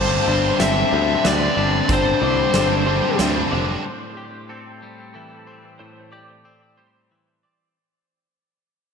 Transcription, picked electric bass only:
Already playing: G1
0.28 G1
0.60 G1
0.93 D2
1.25 D2
1.57 G1
1.89 G1
2.22 C2
2.54 G1
3.20 D2
3.53 F1

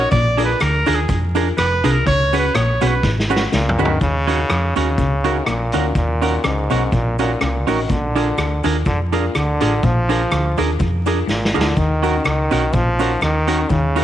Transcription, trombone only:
3.54 A#2
3.80 D#3
4.02 C#3
4.77 C#3
5.48 A#2
5.96 A#2
6.45 G#2
6.93 A#2
7.20 A#2
7.42 A#2
7.68 D#3
7.84 D#3
7.90 D3
8.87 D3
9.13 A#2
9.36 D3
9.85 F3
11.30 A#2
11.56 D3
11.78 D#3
12.26 D#3
12.75 F3
13.23 D#3
13.71 C#3

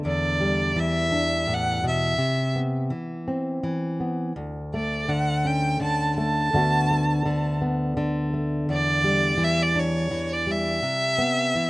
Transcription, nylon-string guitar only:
Already playing: D3 B3
0.05 E2
0.41 G3
0.76 E3
1.12 D4
1.47 A2
1.84 B2
2.18 C3
2.56 B3
2.90 E3
3.28 C4
3.63 E3
4.00 B3
4.36 D2
4.74 A3
5.09 D3
5.45 C#4
5.81 D3
6.18 A3
6.53 D2 D3 A3 B3 F#4
6.91 A3
7.26 D3
7.62 B3
7.97 D3
8.34 A3
8.69 E2
9.04 G3
9.38 E3
9.76 D4
10.11 E3
10.47 G3
10.82 C3
11.18 B3
11.55 E3

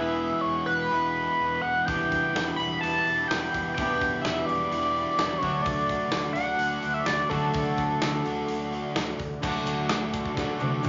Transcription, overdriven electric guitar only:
Already playing: E2 B2 E3 G#3
0.00 B3 E4
0.91 E2 B2 E3 G#3 B3 E4
1.87 E2 B2 E3 G3 B3 E4
2.83 E2 B2 E3 G3 B3 E4
3.76 E2 B2 E3 G3 B3 E4
4.71 E2 B2 E3 G3 B3 E4
5.41 D3 A3 D4 F#4
6.36 D3 A3 D4 F#4
7.29 D3 A3 D4 F#4
8.24 D3 A3 D4 F#4
9.42 D3 D4 F#4 A4
10.36 D3 D4 F#4 A4

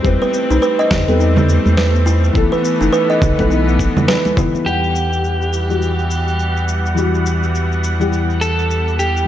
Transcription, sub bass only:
0.05 E2
0.50 B1
0.91 E2
1.08 E2
1.66 E2
2.35 B1
2.81 F#1
3.22 B1
3.39 B1
4.37 F#1
4.66 E2

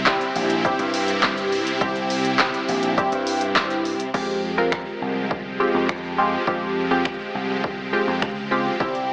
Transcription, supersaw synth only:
Already playing: C3 C4 E4 G4
4.14 F3 G#3 C4 G4
8.80 C3 E4

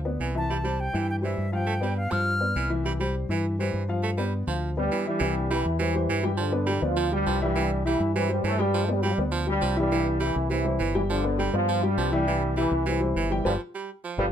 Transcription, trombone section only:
4.77 G2 G3
5.07 G2 G3
5.51 E3 E4
5.80 E3 E4
6.25 E3 E4
6.39 D3 D4
6.83 F3 F4
7.12 G2 G3
7.42 G2 G3
7.86 E3 E4
8.15 E3 E4
8.31 G2 G3
8.45 A2 A3
8.60 G2 G3
8.85 A3
8.93 G3
9.03 F3
9.12 G3
9.49 G2 G3
9.78 G2 G3
10.22 E3 E4
10.51 E3 E4
10.96 E3 E4
11.11 D3 D4
11.54 F3 F4
11.83 G2 G3
12.13 G2 G3
12.57 E3 E4
12.88 E3 E4
13.31 E3 E4
13.46 D3 F3 G3
14.19 D3 F3 G3

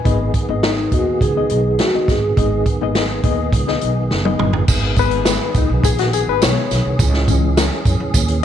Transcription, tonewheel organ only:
0.05 D#3 B3 G#4
4.69 D#3 B3 G#4
7.00 E3 C#4

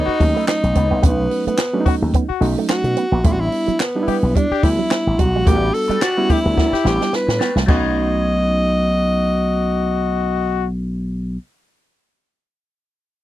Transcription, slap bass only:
0.08 muted slap bass stroke
0.20 D#2
0.63 B1
0.76 C#2
0.91 C2
1.04 B1
1.47 muted slap bass stroke
1.86 muted slap bass stroke
2.02 D#2
2.30 muted slap bass stroke
2.41 B1
2.84 B2
3.12 A#1
3.25 A1
3.68 muted slap bass stroke
4.08 muted slap bass stroke
4.23 B1
4.51 muted slap bass stroke
4.63 D2
5.07 A1
5.19 B1
5.34 A#1
5.47 A1
5.89 muted slap bass stroke
6.30 muted slap bass stroke
6.45 D2
6.73 muted slap bass stroke
6.85 A1
7.28 A2
7.55 C2
7.69 B1

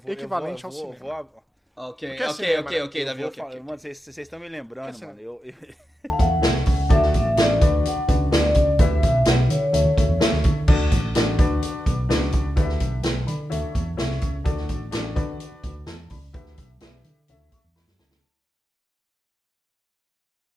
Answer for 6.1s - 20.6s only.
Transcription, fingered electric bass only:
6.19 E2
6.43 C2
6.67 C#2
6.90 D2
7.14 A1
7.37 A1
7.61 D2
7.96 muted fingered electric bass stroke
8.09 C#2
8.32 D2
8.55 C#2
8.79 D2
9.03 B1
9.26 B1
9.50 D3
9.73 D2
9.85 D3
9.98 D2
10.09 E2
10.21 muted fingered electric bass stroke
10.32 D2
10.45 D3
10.68 D2
10.92 A1
11.15 A1
11.39 D2
11.74 muted fingered electric bass stroke
11.86 B1
12.09 C#2
12.33 C#2
12.57 D2
12.80 B1
13.04 B1
13.28 D3
13.51 D2
13.63 muted fingered electric bass stroke
13.75 E2
13.99 C2
14.22 C#2
14.45 D2
14.69 A1
14.93 A1
15.16 D3
15.52 muted fingered electric bass stroke
15.63 D2
15.87 E2
16.11 C#2
16.34 D2
16.58 B1
16.81 B1
17.05 D3
17.29 D2
17.52 muted fingered electric bass stroke
17.64 E2
17.88 F#2
17.99 C#2

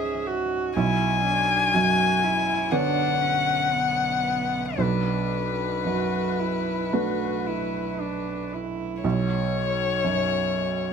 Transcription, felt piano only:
Already playing: C#2 G#3 C#4 C#5
0.77 B1
1.75 F#2
2.72 D3 B3 C#5
4.78 B1
5.85 F#2
6.93 A3 D4 B4
9.04 B1
10.04 F#2

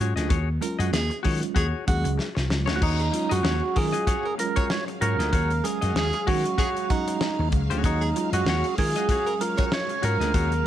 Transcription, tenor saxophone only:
0.62 A#4
0.79 F#4
0.93 G#4
1.57 G#4
1.88 F#4
2.99 G#4
3.32 F#4
3.63 G#4
3.76 A#4
4.08 G#4
4.25 A#4
4.56 C#5
5.64 A#4
5.82 F#4
5.96 G#4
6.59 G#4
6.90 F#4
8.01 G#4
8.33 F#4
8.64 G#4
8.78 A#4
9.09 G#4
9.26 A#4
9.58 C#5

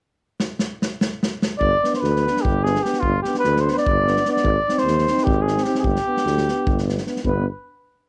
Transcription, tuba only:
1.59 G1
2.02 D2
2.45 G1
3.04 G1
3.45 D2
3.87 G1
4.43 G#1
4.84 D#2
5.26 G#1
5.83 G1
6.25 D2
6.66 G1
7.24 G1

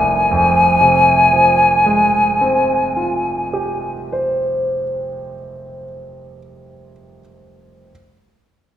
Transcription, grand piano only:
Already playing: F1 C2
0.31 F2
0.81 C3
1.33 F3
1.86 G#3
2.41 C4
2.97 F4
3.53 G4
4.12 C5

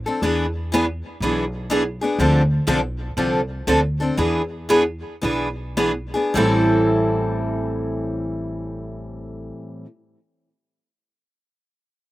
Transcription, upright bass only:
0.22 E2
1.20 B1
2.19 D2
2.68 B1
3.17 C2
3.67 D2
4.18 E2
5.23 B1
6.34 A1

